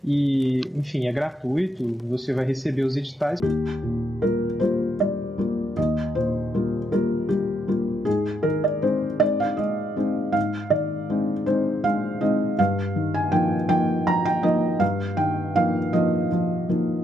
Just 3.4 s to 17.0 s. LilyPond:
<<
  \new Staff \with { instrumentName = "Felt piano" } { \time 6/8 \key ees \major \tempo 4. = 53 g'4 bes'8 c''8 d''4 | ees''8 c''4 bes'8 g'4 | aes'8 bes'16 d''16 c''8 d''16 f''16 ees''4 | f''8 d''4 c''8 f''8 ees''8 |
f''8. aes''16 g''8 g''8 bes''16 g''16 ees''8 | f''8 g''8 f''8 ees''8 r4 | }
  \new Staff \with { instrumentName = "Felt piano" } { \time 6/8 \key ees \major ees,8 bes,8 <g bes f'>8 <g bes f'>8 g8 <g bes f'>8 | ees,8 bes,8 <g bes f'>8 <g bes f'>8 g8 <g bes f'>8 | aes,8 ees8 <aes c' ees'>8 <aes c' ees'>8 aes8 <aes c' ees'>8 | aes,8 ees8 <aes c' ees'>8 <aes c' ees'>8 aes8 <aes c' ees'>8 |
g,8 ees8 <f bes ees'>8 <f bes ees'>8 f8 <f bes ees'>8 | g,8 ees8 <f bes ees'>8 <f bes ees'>8 f8 <f bes ees'>8 | }
>>